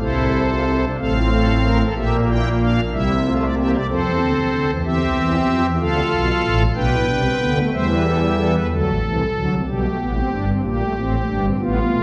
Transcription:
0.00 0.85 C2 medium
0.00 0.85 C3 medium
0.00 0.42 E4 medium
0.00 0.85 A4 medium
0.00 0.85 C5 medium
0.50 0.64 F4 medium
0.66 0.80 E4 medium
0.83 0.97 D4 soft
0.99 1.82 A1 medium
0.99 1.82 A2 medium
0.99 1.82 C4 medium
0.99 1.13 A4 medium
0.99 1.82 F5 medium
1.16 1.29 F4 medium
1.32 1.52 A4 medium
1.64 1.78 A#4 medium
1.80 1.94 A4 medium
1.96 2.80 A#1 medium
1.96 2.80 A#2 medium
1.96 2.80 A#3 medium
1.96 2.16 G4 medium
1.96 2.16 E5 medium
2.29 2.49 E4 medium
2.29 2.49 G5 medium
2.61 2.81 D4 medium
2.61 2.81 F5 medium
2.93 3.75 C2 medium
2.93 3.75 C3 medium
2.93 3.12 G3 medium
2.93 3.13 E4 loud
2.93 3.34 E5 medium
3.25 3.45 A3 medium
3.25 3.45 F4 medium
3.42 3.55 D5 medium
3.57 3.77 A#3 medium
3.57 3.77 G4 medium
3.57 3.71 E5 medium
3.73 3.87 D5 medium
3.89 4.02 F2 medium
3.89 4.02 F3 medium
3.89 4.71 C4 medium
3.89 4.71 A4 medium
3.89 4.71 C5 medium
4.05 4.18 E2 medium
4.05 4.18 E3 medium
4.20 4.34 D2 medium
4.20 4.34 D3 medium
4.36 4.50 C2 medium
4.36 4.50 C3 medium
4.52 4.66 D2 medium
4.52 4.66 D3 medium
4.69 4.82 E2 medium
4.69 4.82 E3 medium
4.84 4.98 E2 medium
4.84 4.98 E3 medium
4.84 5.67 C4 medium
4.84 5.66 G4 medium
4.84 5.67 E5 medium
5.00 5.14 C2 medium
5.00 5.14 C3 medium
5.16 5.36 E2 medium
5.16 5.36 E3 medium
5.48 5.62 F2 medium
5.48 5.62 F3 medium
5.64 5.78 E2 medium
5.64 5.78 E3 medium
5.80 6.00 D2 medium
5.80 6.00 D3 medium
5.80 6.63 F4 medium
5.80 6.63 A4 medium
5.80 6.63 F5 medium
6.12 6.32 B1 medium
6.12 6.32 B2 medium
6.44 6.64 A1 loud
6.44 6.64 A2 loud
6.75 6.95 B1 loud
6.75 6.95 B2 loud
6.75 6.89 D4 medium
6.75 7.58 B4 medium
6.75 7.58 G5 medium
6.92 7.06 E4 medium
7.08 7.28 C2 medium
7.08 7.28 C3 medium
7.08 7.22 D4 medium
7.24 7.38 C4 medium
7.39 7.60 D2 medium
7.39 7.60 D3 medium
7.39 7.54 B3 medium
7.56 7.70 A3 medium
7.72 8.56 E2 medium
7.72 8.56 E3 medium
7.72 8.56 G3 medium
7.72 7.86 C5 medium
7.72 8.56 E5 medium
7.89 8.02 B4 medium
8.04 8.18 A4 medium
8.20 8.34 G4 medium
8.37 8.51 A4 medium
8.53 8.67 B4 medium
8.70 8.84 D2 medium
8.70 8.84 D3 medium
8.70 8.90 F#3 medium
8.70 9.54 A4 medium
8.86 9.00 A1 medium
8.86 9.00 A2 medium
9.03 9.23 C2 medium
9.03 9.23 C3 medium
9.03 9.23 E3 medium
9.35 9.49 D2 medium
9.35 9.49 D3 medium
9.35 9.55 F#3 medium
9.51 9.65 C2 medium
9.51 9.65 C3 medium
9.67 9.87 B1 medium
9.67 9.87 B2 medium
9.67 9.81 G3 medium
9.67 10.50 G4 medium
9.83 9.97 A3 medium
9.99 10.19 A1 medium
9.99 10.19 A2 medium
9.99 10.13 B3 medium
10.15 10.29 C4 medium
10.31 10.51 G1 medium
10.31 10.51 G2 medium
10.31 10.45 D4 medium
10.47 10.61 C4 medium
10.63 10.83 A#1 medium
10.63 10.83 A#2 medium
10.63 10.77 A#3 medium
10.63 11.46 G4 medium
10.79 10.93 A3 medium
10.96 11.16 A1 medium
10.96 11.15 A2 medium
10.96 11.16 C4 medium
11.27 11.47 G1 medium
11.27 11.47 G2 medium
11.27 11.41 D4 medium
11.43 11.57 C4 medium
11.59 11.79 A1 medium
11.59 11.79 A2 medium
11.59 11.79 B3 medium
11.59 12.03 F4 medium
11.91 12.03 B1 medium
11.91 12.03 B2 medium
11.91 12.03 A3 medium

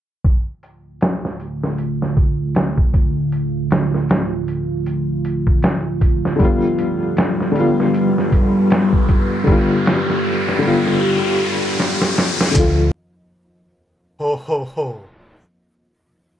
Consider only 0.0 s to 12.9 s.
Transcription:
0.23 6.36 D3 medium
0.23 6.36 A3 medium
0.23 9.43 F4 medium
0.23 kick loud
0.23 closed hi-hat medium
0.63 closed hi-hat medium
1.01 snare loud
1.01 closed hi-hat medium
1.25 snare soft
1.40 closed hi-hat medium
1.63 snare soft
1.78 closed hi-hat medium
2.02 snare soft
2.17 kick medium
2.17 closed hi-hat medium
2.55 snare medium
2.55 closed hi-hat medium
2.78 kick medium
2.94 kick medium
2.94 closed hi-hat medium
3.32 closed hi-hat medium
3.71 snare medium
3.71 closed hi-hat medium
3.94 snare soft
4.09 snare loud
4.09 closed hi-hat medium
4.48 closed hi-hat medium
4.86 closed hi-hat medium
5.25 closed hi-hat medium
5.47 kick medium
5.63 snare loud
5.63 closed hi-hat medium
6.01 kick medium
6.01 closed hi-hat medium
6.25 snare soft
6.36 7.50 D3 medium
6.36 7.51 G3 medium
6.36 closed hi-hat medium
6.40 12.52 G3 medium
6.40 7.52 B3 medium
6.40 12.52 B4 medium
6.40 kick loud
6.40 riser medium
6.44 7.54 F4 medium
6.79 closed hi-hat medium
7.17 snare loud
7.17 closed hi-hat medium
7.40 snare soft
7.52 9.42 D3 medium
7.52 9.43 G3 medium
7.56 9.45 B3 medium
7.56 closed hi-hat medium
7.60 9.46 F4 medium
7.80 snare soft
7.94 closed hi-hat medium
8.18 snare soft
8.32 kick medium
8.32 closed hi-hat medium
8.70 snare loud
8.70 closed hi-hat medium
8.93 kick medium
9.08 kick medium
9.08 closed hi-hat medium
9.44 10.57 D3 medium
9.44 10.59 G3 medium
9.44 kick loud
9.44 closed hi-hat medium
9.49 10.60 B3 medium
9.49 10.61 F4 medium
9.49 12.53 G4 medium
9.86 snare medium
9.86 closed hi-hat medium
10.10 snare soft
10.25 closed hi-hat medium
10.49 snare soft
10.59 11.00 D3 medium
10.59 11.01 G3 medium
10.63 11.02 B3 medium
10.63 11.04 F4 medium
10.63 closed hi-hat medium
10.87 snare soft
11.80 snare medium
12.02 snare medium
12.18 snare medium
12.41 snare medium
12.51 12.92 D3 medium
12.51 12.92 F3 medium
12.51 kick loud
12.51 closed hi-hat medium
12.56 12.90 D2 medium
12.56 12.92 A3 medium
12.56 12.92 F4 medium

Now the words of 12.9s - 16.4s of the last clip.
¡Oh, oh, oh!